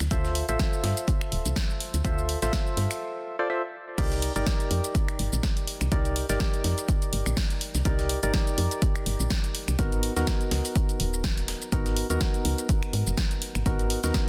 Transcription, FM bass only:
0.00 0.08 D2 medium
0.11 0.43 D2 loud
0.49 0.56 A1 medium
0.84 0.93 G2 loud
1.32 1.42 D1 medium
1.45 1.53 C2 medium
1.94 2.01 D2 medium
2.05 2.36 D2 loud
2.42 2.50 A1 medium
2.77 2.87 G2 medium
3.98 4.30 C2 loud
4.36 4.43 G1 medium
4.71 4.80 F2 loud
5.19 5.29 G1 medium
5.33 5.40 A#1 medium
5.81 5.89 C2 medium
5.92 6.23 C2 loud
6.29 6.37 G1 medium
6.64 6.74 F2 medium
7.13 7.22 G1 medium
7.26 7.34 A#1 medium
7.75 7.82 C2 medium
7.85 8.17 C2 loud
8.23 8.31 G1 medium
8.58 8.68 F2 medium
9.06 9.16 G1 medium
9.20 9.27 A#1 medium
9.68 9.76 C2 medium
9.79 10.10 G#1 loud
10.16 10.24 D#2 medium
10.51 10.61 C#2 loud
11.00 11.55 D#1 medium
11.72 12.04 G#1 loud
12.10 12.18 D#2 medium
12.45 12.55 C#2 loud
12.93 13.03 G#2 medium
13.07 13.14 F#1 medium
13.55 13.63 G#1 medium
13.66 13.97 G#1 loud
14.04 14.11 D#2 medium

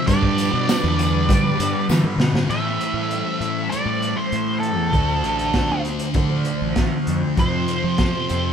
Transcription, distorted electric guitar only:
0.07 1.57 G2 medium
0.07 1.57 D3 medium
0.07 1.56 G3 loud
1.57 1.87 G2 medium
1.57 1.87 D3 medium
1.57 1.87 G3 medium
1.88 2.47 G2 medium
1.88 2.48 D3 medium
1.88 2.49 G3 medium
2.49 3.69 A2 medium
2.49 3.70 E3 medium
2.49 3.73 A3 medium
3.71 4.91 A2 medium
3.71 4.92 E3 medium
3.71 4.92 A3 medium
4.91 6.13 D3 medium
4.91 6.16 A3 medium
4.91 6.14 D4 medium
6.15 7.36 D3 medium
6.15 7.37 A3 medium
6.15 7.37 D4 medium
7.36 8.52 F2 medium
7.36 8.52 C3 medium
7.36 8.52 F3 medium

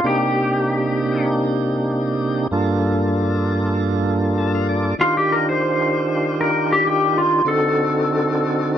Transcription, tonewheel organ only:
0.04 2.47 C3 medium
0.04 2.47 A#3 medium
0.04 2.47 D4 medium
0.04 2.47 D#4 medium
0.04 2.48 G4 medium
2.51 4.94 G2 medium
2.51 4.94 A#3 medium
2.51 4.95 D4 medium
2.51 4.95 F4 medium
2.51 4.95 A4 medium
4.38 4.52 A5 medium
4.55 4.67 F5 medium
4.69 4.97 D5 medium
4.99 7.42 D#3 medium
4.99 7.42 D4 medium
4.99 7.42 F4 medium
4.99 7.42 G4 medium
7.45 8.78 D3 medium
7.45 8.78 C4 medium
7.45 8.78 D#4 medium
7.45 8.78 F#4 medium
7.45 8.78 A4 medium

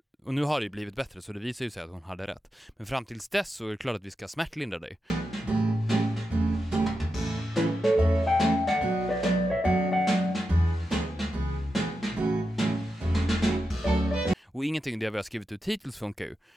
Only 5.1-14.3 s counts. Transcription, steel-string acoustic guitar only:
5.47 5.69 C#3 medium
5.47 5.70 E3 medium
5.47 5.70 A3 medium
5.47 5.70 C#4 medium
5.47 5.70 G4 medium
5.90 6.01 C#3 medium
5.90 6.01 E3 medium
5.90 6.01 A3 medium
5.90 6.01 C#4 medium
5.90 6.02 G4 medium
6.31 6.53 C#3 medium
6.31 6.54 E3 medium
6.31 6.53 A3 medium
6.31 6.54 C#4 medium
6.31 6.54 G4 medium
6.71 6.84 C#3 medium
6.71 6.84 E3 medium
6.71 6.84 A3 medium
6.71 6.84 C#4 medium
6.71 6.84 G4 medium
7.15 7.37 C#3 medium
7.15 7.37 E3 medium
7.15 7.37 A3 medium
7.15 7.37 C#4 medium
7.15 7.37 A4 medium
7.57 7.68 C#3 medium
7.57 7.68 E3 medium
7.57 7.68 A3 medium
7.57 7.69 C#4 medium
7.57 7.69 A4 medium
7.98 8.21 C#3 medium
7.98 8.21 E3 medium
7.98 8.21 A3 medium
7.98 8.21 C#4 medium
7.98 8.21 A4 medium
8.40 8.52 C#3 medium
8.40 8.52 E3 medium
8.40 8.52 A3 medium
8.40 8.52 C#4 medium
8.40 8.52 A4 medium
8.82 9.04 B2 medium
8.82 9.04 F#3 medium
8.82 9.04 B3 medium
8.82 9.04 D4 medium
8.82 9.05 F#4 medium
9.23 9.35 B2 medium
9.23 9.35 F#3 medium
9.23 9.36 B3 medium
9.23 9.35 D4 medium
9.23 9.36 F#4 medium
9.64 9.87 B2 medium
9.64 9.87 F#3 medium
9.64 9.88 B3 medium
9.64 9.88 D4 medium
9.64 9.88 F#4 medium
10.07 10.19 B2 medium
10.07 10.19 F#3 medium
10.07 10.20 B3 medium
10.07 10.19 D4 medium
10.07 10.20 F#4 medium
10.49 10.72 E3 medium
10.49 10.72 B3 medium
10.49 10.72 D4 medium
10.49 10.72 G#4 medium
10.90 11.03 E3 medium
10.90 11.03 B3 medium
10.90 11.03 D4 medium
10.90 11.03 G#4 medium
11.33 11.55 E3 medium
11.33 11.56 B3 medium
11.33 11.56 D4 medium
11.33 11.56 G#4 medium
11.75 11.87 E3 medium
11.75 11.87 B3 medium
11.75 11.87 D4 medium
11.75 11.87 G#4 medium
12.16 12.39 C#3 medium
12.16 12.39 E3 medium
12.16 12.39 A3 medium
12.16 12.39 C#4 medium
12.16 12.39 F#4 medium
12.59 12.71 C#3 medium
12.59 12.71 E3 medium
12.59 12.71 A3 medium
12.59 12.71 C#4 medium
12.59 12.71 F#4 medium
13.00 13.23 C#3 medium
13.00 13.23 E3 medium
13.00 13.23 A3 medium
13.00 13.23 C#4 medium
13.00 13.23 F#4 medium
13.42 13.54 C#3 medium
13.42 13.54 E3 medium
13.42 13.54 A3 medium
13.42 13.54 C#4 medium
13.42 13.54 F#4 medium
13.84 14.07 D3 medium
13.84 14.07 F#3 medium
13.84 14.07 A3 medium
13.84 14.07 C#4 medium
13.84 14.07 F#4 medium
14.25 14.33 D3 medium
14.25 14.33 F#3 medium
14.25 14.33 A3 medium
14.25 14.33 C#4 medium
14.25 14.33 F#4 medium

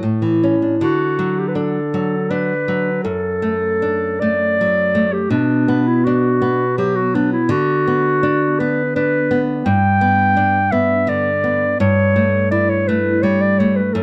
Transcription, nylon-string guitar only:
0.03 0.80 A2 soft
0.22 0.55 E3 soft
0.43 0.75 C#4 soft
0.62 0.82 D4 soft
0.81 2.99 D3 medium
1.19 1.78 F#3 soft
1.55 2.15 D4 soft
1.94 2.52 F#3 soft
2.31 2.89 D4 soft
2.68 3.04 F#3 soft
3.05 5.27 F#2 medium
3.42 4.05 A3 soft
3.82 4.44 D4 soft
4.22 4.80 A3 soft
4.61 5.17 F#3 soft
4.95 5.31 A3 soft
5.30 7.47 B2 medium
5.68 6.27 B3 soft
6.07 6.64 D4 medium
6.42 7.00 B3 soft
6.78 7.36 F#3 soft
7.15 7.51 B3 soft
7.49 9.62 D3 medium
7.87 8.45 B3 soft
8.23 8.81 D4 medium
8.60 9.17 B3 soft
8.96 9.53 D4 soft
9.31 9.67 B3 soft
9.66 11.74 G2 medium
10.01 10.58 B3 soft
10.37 10.93 D4 medium
10.72 11.29 B3 soft
11.07 11.64 D3 soft
11.44 11.79 B3 soft
11.80 13.91 G2 medium
12.16 12.73 A3 soft
12.52 13.08 E4 soft
12.89 13.45 A3 soft
13.23 13.80 G3 soft
13.60 13.95 A3 soft
13.95 14.02 F#2 medium

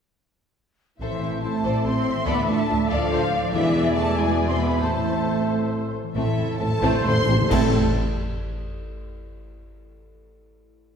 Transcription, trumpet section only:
1.01 2.24 E5 soft
2.28 3.52 D5 medium
3.53 4.14 E5 medium
4.18 4.82 E5 medium
4.83 5.92 E5 medium
6.15 6.57 E4 medium
6.59 7.04 A4 medium
7.04 7.51 C5 medium
7.51 7.71 A4 medium

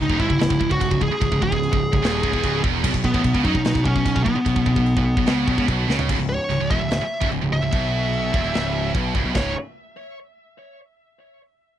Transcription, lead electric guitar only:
0.01 0.20 D#4 medium
0.21 0.71 E4 loud
0.72 1.00 F#4 loud
1.02 1.42 G#4 loud
1.43 2.60 G#4 loud
3.05 3.47 B3 medium
3.44 3.86 D#4 loud
3.84 4.23 C#4 loud
4.24 5.63 B3 medium
6.29 6.70 C#5 medium
6.71 7.28 E5 loud
7.53 8.91 E5 medium
9.35 9.54 C#5 medium

